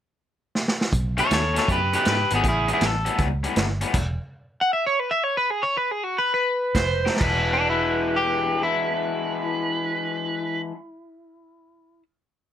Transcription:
0.55 snare
0.68 snare
0.81 snare
0.93 B1, kick, closed hi-hat
1.17 B2 D#3 A3 C#4 A4 C#5, closed hi-hat
1.31 D#2 A4 C#5, snare, closed hi-hat
1.54 B2 D#3 A3 C#4 A4, snare, closed hi-hat
1.59 C#5
1.68 F#2 G4 B4, kick, closed hi-hat
1.93 B2 D#3 A3 C#4 G4 B4, closed hi-hat
2.05 G#2 G4, snare, closed hi-hat
2.09 B4
2.30 G#1 B2 D#3 A3 B3 C#4, closed hi-hat
2.35 G#4
2.43 A1, kick, closed hi-hat
2.48 E4 G#4
2.68 A2 G3 B3 C#4, closed hi-hat
2.73 E4 G#4
2.81 A1, snare, closed hi-hat
2.86 A4
3.05 A2 G3 B3 C#4, closed hi-hat
3.18 C#2, kick, closed hi-hat
3.43 A2 G3 B3 C#4, closed hi-hat
3.56 G1, snare, closed hi-hat
3.81 A2 G3 B3 C#4, closed hi-hat
3.94 E1, kick, closed hi-hat, crash
4.61 F#5
4.73 E5
4.87 C#5
4.99 B4
5.11 E5
5.24 C#5
5.37 B4
5.50 G#4
5.63 C#5
5.77 B4
5.91 G#4
6.04 F#4
6.18 B4
6.34 B4
6.75 F1 C5, kick, snare, closed hi-hat
7.06 F3 A3 D#4 G4, snare
7.16 snare
7.21 E1 E3 G#3 D4 B4, kick, crash
7.26 F#4
7.53 D4
7.70 E4
8.16 G4
8.63 E4

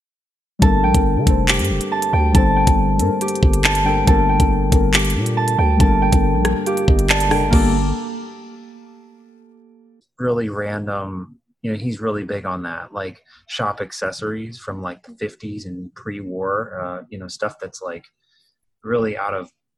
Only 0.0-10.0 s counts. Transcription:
0.59 G1 G3 D4 A4 A5, kick, closed hi-hat
0.65 A#4
0.84 A#1 G5
0.92 G1 G3 D4 A4, kick, closed hi-hat
0.97 A#4
1.16 D3
1.24 F1 G3 D4 A4, kick, closed hi-hat
1.30 C5
1.48 G4, clap, closed hi-hat
1.54 closed hi-hat
1.59 G2, closed hi-hat
1.65 closed hi-hat
1.70 F1
1.81 closed hi-hat
1.92 A5
2.02 closed hi-hat
2.13 D2 G5
2.32 G1 G3 D4 A4 A5, kick, closed hi-hat
2.38 C5
2.56 G5
2.67 G1, kick, closed hi-hat
2.97 G2 G3 D4 A4, closed hi-hat
3.02 A#4
3.21 G4, closed hi-hat
3.28 closed hi-hat
3.35 closed hi-hat
3.43 G1, kick
3.53 closed hi-hat
3.64 A5, clap
3.75 closed hi-hat
3.83 G3 D4 A4 G5
3.89 A#4
4.04 G1 G3 D4 A4 A5, kick, closed hi-hat
4.10 A#4
4.29 G5
4.37 G1 G3 D4 A4, kick, closed hi-hat
4.43 A#4
4.69 G1 G3 D4 A4, kick, closed hi-hat
4.75 A#4
4.94 G4, clap, closed hi-hat
4.99 closed hi-hat
5.05 closed hi-hat
5.10 closed hi-hat
5.15 A#2
5.26 closed hi-hat
5.37 A5
5.48 closed hi-hat
5.59 D2 G5
5.77 G1 G3 D4 A4 A5, kick, closed hi-hat
5.83 A#4
6.02 G5
6.12 G1, kick, closed hi-hat
6.34 A#1
6.42 G3 D4 A4 G5, cross-stick, closed hi-hat
6.48 A#4
6.66 G4 F5, closed hi-hat
6.77 closed hi-hat
6.88 G1 D#5, kick
6.99 closed hi-hat
7.10 D5 A5, clap
7.20 closed hi-hat
7.28 F1 G3 D4 A4 A#4 G5, cross-stick, open hi-hat
7.34 A#4
7.42 G1
7.50 G1 G3 A#3 D4 G4 A4 A#4, kick, crash
7.55 A4

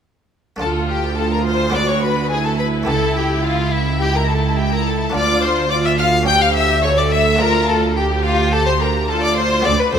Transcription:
0.56 A3 D4 F4
0.61 D2 F4 A4 A5
0.89 G4 G5
1.18 F4 A4 A5
1.32 A#4 A#5
1.46 C5 C6
1.70 G#3 B3 E4
1.75 F#4 D5 D6
1.88 C#5 C#6
2.02 B4 B5
2.31 E4 G#4 G#5
2.45 A4 A5
2.59 B4 B5
2.83 A3 E4 G4 A4 A5
2.88 C#2
3.15 G4 G5
3.44 F4 F5
3.72 E4 E5
4.01 E4 G4 G5
4.15 A#4 A#5
4.29 A4 A5
4.58 G4 G5
4.72 A#4 A#5
4.85 A4 A5
5.10 A3 D4 F4
5.14 D2 F4 D5 D6
5.42 C5 C6
5.70 F4 D5 D6
5.85 E5 E6
5.99 F5 F6
6.23 A3 C#4 G4
6.27 G4 G5 G6
6.42 F5 F6
6.54 E5 E6
6.83 A4 C#5 C#6
6.98 D5 D6
7.11 E5 E6
7.36 A3 D4 F4
7.40 F4 A#4 A#5
7.68 A4 A5
7.97 G4 G5
8.24 F4 F5
8.52 A4 A5
8.66 C5 C6
8.81 A#4 A#5
9.09 F4 A4 A5
9.22 D5 D6
9.37 C5 C6
9.61 A3 B3 F4 D6
9.65 D2 A4 D5
9.79 B4 B5
9.93 D2 A4 C5 C6

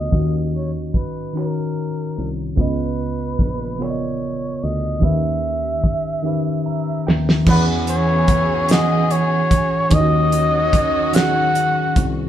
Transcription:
Already playing: C#3 B3 F4 A#4 D#5
0.11 D#2 D#3 C#4 F#4, kick, closed hi-hat
0.16 D#5
0.53 C#5, closed hi-hat
0.94 B4, kick, closed hi-hat
1.33 D#3 C#4 F#4 A#4, finger snap, closed hi-hat
1.39 C#5
1.76 closed hi-hat
2.17 C2, closed hi-hat
2.56 C#2 C#3 B3 F4, kick, closed hi-hat
2.60 B4 D#5
2.98 closed hi-hat
3.39 A#1, kick, closed hi-hat
3.78 C#3 B3 F4 A#4 C#5, closed hi-hat
3.82 D5, finger snap
3.90 D#5
4.21 closed hi-hat
4.62 D2 D#5, closed hi-hat
5.00 D#2 D#3 C#4 G4, kick, closed hi-hat
5.04 B4 E5
5.43 closed hi-hat
5.84 muted fretless electric bass stroke, kick, closed hi-hat
6.23 D#3 C#4 G4 B4
6.28 E5
6.66 A#5
7.07 D#2 G5, snare
7.29 snare
7.45 E2 C#3 E3 B3 C#4 E4 F#4 G#4 B4, kick, crash
7.50 F#5
7.87 C#5, closed hi-hat
8.28 kick, closed hi-hat
8.68 E3 C#4 G#4 D#5, snare, closed hi-hat
8.73 F#5
9.10 C#5, closed hi-hat
9.51 D2, kick, closed hi-hat
9.90 D#2 D#3 F#3 C#4 E4 F#4 D#5, kick, closed hi-hat
9.96 D#5
10.00 F#4
10.32 closed hi-hat
10.73 kick, closed hi-hat
11.12 D#3 C#4 F#4 F#5, snare, closed hi-hat
11.18 G#4
11.55 closed hi-hat
11.96 C2, kick, closed hi-hat

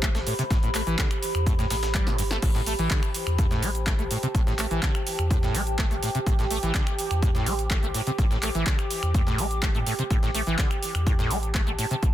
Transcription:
Already playing: A1 G4 C5 B5
0.03 A3, kick, clap, closed hi-hat, cabasa
0.15 A1 A3, snare, closed hi-hat, cabasa
0.27 A2, closed hi-hat, open hi-hat, cabasa
0.39 C3, closed hi-hat, cabasa
0.50 A1 A2, kick, snare, closed hi-hat, cabasa
0.63 A2, closed hi-hat, cabasa
0.74 A3, clap, closed hi-hat, open hi-hat, cabasa
0.87 A1 E3, closed hi-hat, cabasa
0.98 D3, kick, snare, clap, closed hi-hat, cabasa
1.11 finger snap, closed hi-hat, cabasa
1.23 closed hi-hat, open hi-hat, cabasa
1.35 E2, finger snap, closed hi-hat, cabasa
1.46 A2, kick, closed hi-hat, cabasa
1.59 A2, snare, closed hi-hat, cabasa
1.70 A1 A2, snare, closed hi-hat, open hi-hat, cabasa
1.83 snare, closed hi-hat, cabasa
1.94 G3, kick, snare, clap, closed hi-hat, cabasa
2.07 G1 A2, snare, closed hi-hat, cabasa
2.18 G2, closed hi-hat, open hi-hat, cabasa
2.31 A3, snare, closed hi-hat, cabasa
2.42 A1 A2 G4, kick, closed hi-hat, crash, cabasa
2.55 A2, snare, closed hi-hat, cabasa
2.66 A3, closed hi-hat, open hi-hat, cabasa
2.79 A1 E3, closed hi-hat, cabasa
2.90 D3, kick, snare, clap, closed hi-hat, cabasa
3.03 finger snap, closed hi-hat, cabasa
3.14 closed hi-hat, open hi-hat, cabasa
3.27 E2, finger snap, closed hi-hat, cabasa
3.38 A2, kick, closed hi-hat, cabasa
3.46 A5
3.51 A2, snare, closed hi-hat, cabasa
3.63 A1 A3, closed hi-hat, open hi-hat, cabasa
3.75 closed hi-hat, cabasa
3.87 A3, kick, snare, clap, closed hi-hat, cabasa
3.99 A1 A3, closed hi-hat, cabasa
4.11 A2, closed hi-hat, open hi-hat, cabasa
4.23 C3, closed hi-hat, cabasa
4.35 A1 A2, kick, closed hi-hat, cabasa
4.47 A2, snare, closed hi-hat, cabasa
4.59 A3, clap, closed hi-hat, open hi-hat, cabasa
4.71 A1 E3, closed hi-hat, cabasa
4.83 D3, kick, snare, clap, closed hi-hat, cabasa
4.95 finger snap, closed hi-hat, cabasa
5.07 closed hi-hat, open hi-hat, cabasa
5.19 E2, finger snap, cabasa
5.31 A2, kick, closed hi-hat, cabasa
5.43 A2, snare, closed hi-hat, cabasa
5.55 A1 A3, closed hi-hat, open hi-hat, cabasa
5.67 closed hi-hat, cabasa
5.79 A3, kick, snare, clap, closed hi-hat, cabasa
5.91 A1 A3, closed hi-hat, cabasa
6.03 A2, closed hi-hat, open hi-hat, cabasa
6.15 C3, closed hi-hat, cabasa
6.26 A1 A2, kick, closed hi-hat, cabasa
6.39 A2, snare, closed hi-hat, cabasa
6.51 A3, closed hi-hat, open hi-hat, cabasa
6.63 A1 E3, closed hi-hat, cabasa
6.75 D3, kick, snare, clap, closed hi-hat, cabasa
6.87 finger snap, closed hi-hat, cabasa
6.98 closed hi-hat, open hi-hat, cabasa
7.11 E2, finger snap, closed hi-hat, cabasa
7.22 A2, kick, closed hi-hat, cabasa
7.30 D6
7.35 A2, snare, closed hi-hat, cabasa
7.46 A1 A3, closed hi-hat, open hi-hat, cabasa
7.59 closed hi-hat, cabasa
7.70 A3, kick, snare, clap, closed hi-hat, cabasa
7.83 A1 A3, closed hi-hat, cabasa
7.94 A2, closed hi-hat, open hi-hat, cabasa
8.07 C3, closed hi-hat, cabasa
8.18 A1 A2, kick, closed hi-hat, cabasa
8.31 A2, snare, closed hi-hat, cabasa
8.42 A3, clap, closed hi-hat, open hi-hat, cabasa
8.55 A1 E3, closed hi-hat, cabasa
8.66 D3, kick, snare, clap, closed hi-hat, cabasa
8.79 finger snap, closed hi-hat, cabasa
8.90 closed hi-hat, open hi-hat, cabasa
9.03 E2, finger snap, closed hi-hat, cabasa
9.14 A2, kick, closed hi-hat, cabasa
9.27 A2, snare, closed hi-hat, cabasa
9.38 A1 A3, closed hi-hat, open hi-hat, cabasa
9.51 closed hi-hat, cabasa
9.62 A3, kick, snare, clap, closed hi-hat, cabasa
9.75 A2 A3, closed hi-hat, cabasa
9.87 A2, closed hi-hat, open hi-hat, cabasa
9.99 C3, closed hi-hat, cabasa
10.11 A1 A2, kick, closed hi-hat, cabasa
10.23 A2, snare, closed hi-hat, cabasa
10.35 A3, closed hi-hat, open hi-hat, cabasa
10.47 A1 E3, closed hi-hat, cabasa
10.58 D3, kick, snare, clap, closed hi-hat, cabasa
10.71 finger snap, closed hi-hat, cabasa
10.83 closed hi-hat, open hi-hat, cabasa
10.95 E2, finger snap, closed hi-hat, cabasa
11.07 A2, kick, closed hi-hat, cabasa
11.14 A5
11.19 A2, snare, closed hi-hat, cabasa
11.31 A1 A3, closed hi-hat, open hi-hat, cabasa
11.43 closed hi-hat, cabasa
11.55 A3, kick, snare, clap, closed hi-hat, cabasa
11.67 A1 A3, closed hi-hat, cabasa
11.79 A2, closed hi-hat, open hi-hat, cabasa
11.91 C3, closed hi-hat, cabasa
12.03 A1, kick, closed hi-hat, cabasa

